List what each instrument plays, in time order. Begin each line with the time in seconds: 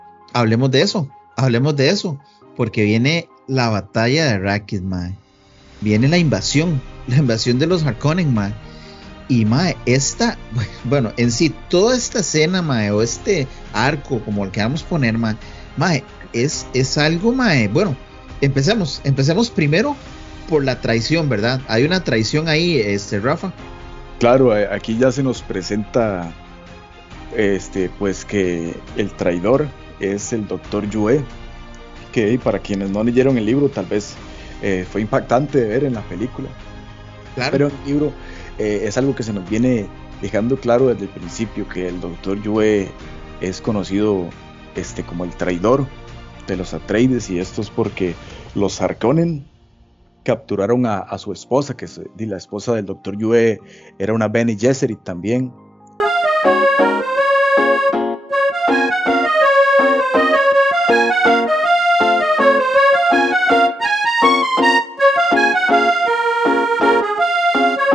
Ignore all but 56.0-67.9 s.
56.04 accordion F5
56.24 accordion D#5
56.44 five-string banjo G#3 C#4 D#4 F#4, accordion C#5
56.78 five-string banjo G#3 C#4 D#4 F#4, accordion A#4
57.00 accordion C5
57.17 accordion C#5
57.57 five-string banjo A#3 C#4 F4 G#4
57.93 five-string banjo A#3 C#4 F4 G#4
58.31 accordion C#5
58.53 accordion F5
58.68 five-string banjo C4 C#4 F4 A#4, accordion G#5
58.90 accordion F#5
59.06 five-string banjo C4 C#4 F4 A#4, accordion F5
59.24 accordion D#5
59.42 accordion C#5
59.79 five-string banjo C4 C#4 F4 A#4
59.98 accordion C5
60.14 five-string banjo C4 C#4 F4 A#4, accordion D#5
60.33 accordion C#5
60.53 accordion C#5
60.72 accordion F5
60.88 five-string banjo A#3 C#4 F4 A#4, accordion G#5
61.10 accordion F#5
61.25 five-string banjo A#3 C#4 F4 A#4, accordion F5
61.47 accordion D#5
61.64 accordion F5
62.00 five-string banjo A3 C4 F4 A4
62.20 accordion D#5
62.38 five-string banjo A3 C4 F4 A4, accordion C#5
62.58 accordion C5
62.74 accordion C#5
62.93 accordion F5
63.11 five-string banjo C4 C#4 F4 A#4, accordion G#5
63.31 accordion F#5
63.48 five-string banjo C4 C#4 F4 A#4, accordion F5
63.81 accordion G#5 A#5
64.05 accordion A#5
64.22 five-string banjo C4 C#4 F4 A#4, accordion C#6
64.42 accordion C6
64.57 five-string banjo C4 C#4 F4 A#4
64.62 accordion A#5
64.99 accordion C#5
65.17 accordion F5
65.31 five-string banjo A#3 C#4 F4 G#4
65.35 accordion G#5
65.54 accordion F#5
65.68 five-string banjo A#3 C#4 F4 G#4, accordion F5
66.05 accordion A#4
66.45 five-string banjo A#3 C#4 F4 G#4
66.81 five-string banjo A#3 C#4 F4 G#4, accordion A#4
67.01 accordion G#4
67.19 accordion F5
67.54 five-string banjo C4 C#4 F4 G#4
67.77 accordion C#5
67.91 five-string banjo C4